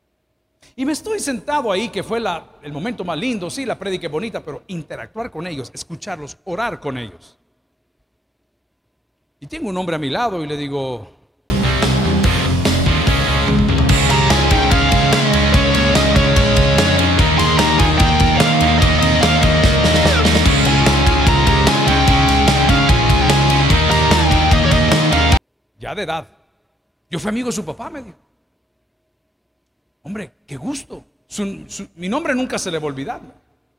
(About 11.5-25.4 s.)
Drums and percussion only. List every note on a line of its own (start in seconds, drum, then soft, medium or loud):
11.82 snare loud
11.82 open hi-hat medium
12.24 kick loud
12.24 open hi-hat medium
12.65 snare loud
12.65 open hi-hat medium
12.86 kick medium
13.07 kick loud
13.07 open hi-hat medium
13.48 high tom medium
13.59 kick medium
13.69 mid tom medium
13.78 floor tom medium
13.89 kick loud
13.89 crash loud
14.10 snare soft
14.10 ride medium
14.30 snare loud
14.30 ride loud
14.51 kick medium
14.51 ride medium
14.71 kick loud
14.71 ride loud
14.92 kick medium
14.92 ride medium
15.13 snare loud
15.13 ride loud
15.33 ride medium
15.54 kick loud
15.54 ride loud
15.74 ride medium
15.95 snare loud
15.95 ride loud
16.16 kick medium
16.16 ride medium
16.36 kick loud
16.36 ride loud
16.56 kick medium
16.56 ride medium
16.78 snare loud
16.78 ride loud
16.99 ride medium
17.19 kick loud
17.19 ride loud
17.39 snare soft
17.39 ride medium
17.59 snare loud
17.59 ride loud
17.79 kick medium
17.79 ride medium
18.00 kick loud
18.00 ride loud
18.20 kick medium
18.20 ride medium
18.40 snare loud
18.40 ride loud
18.60 ride medium
18.82 kick loud
18.82 ride loud
19.02 ride medium
19.23 snare loud
19.23 ride loud
19.43 kick medium
19.43 ride medium
19.63 kick loud
19.63 snare medium
19.84 snare medium
19.94 snare medium
20.05 snare loud
20.25 snare loud
20.35 snare loud
20.46 kick loud
20.46 crash loud
20.46 ride loud
20.65 ride medium
20.86 snare loud
20.86 ride medium
21.06 kick loud
21.06 ride medium
21.27 kick loud
21.27 ride loud
21.47 kick medium
21.47 ride medium
21.67 snare loud
21.67 ride loud
21.88 ride medium
22.07 kick loud
22.07 ride loud
22.28 snare soft
22.28 ride medium
22.48 snare loud
22.48 ride loud
22.69 kick medium
22.69 ride medium
22.89 kick loud
22.89 ride loud
23.09 kick medium
23.09 ride medium
23.29 snare loud
23.29 ride loud
23.50 ride medium
23.70 kick loud
23.70 ride loud
23.91 snare soft
23.91 ride medium
24.11 snare loud
24.11 ride loud
24.31 kick medium
24.31 ride medium
24.51 kick loud
24.51 ride loud
24.71 kick medium
24.71 ride medium
24.92 snare loud
24.92 ride loud
25.12 ride medium
25.32 kick loud
25.32 ride loud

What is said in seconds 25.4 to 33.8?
ya de edad. Yo fui amigo de su papá, me dijo. Hombre, qué gusto. mi nombre nunca se le va a olvidar.